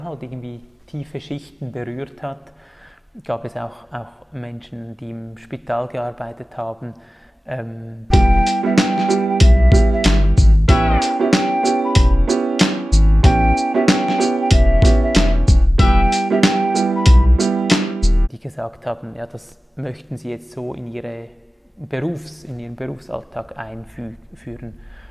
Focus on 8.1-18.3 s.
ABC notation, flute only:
X:1
M:4/4
L:1/16
Q:"Swing 16ths" 1/4=94
K:Edor
V:1 name="Flute"
g3 e g3 g e3 e2 z3 | g3 e g3 b2 z6 z | g3 e g3 g e3 e2 z3 | g3 e g3 b2 z6 z |]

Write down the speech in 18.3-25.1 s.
die gesagt haben, ja, das möchten sie jetzt so in, ihre Berufs-, in ihren Berufsalltag einführen.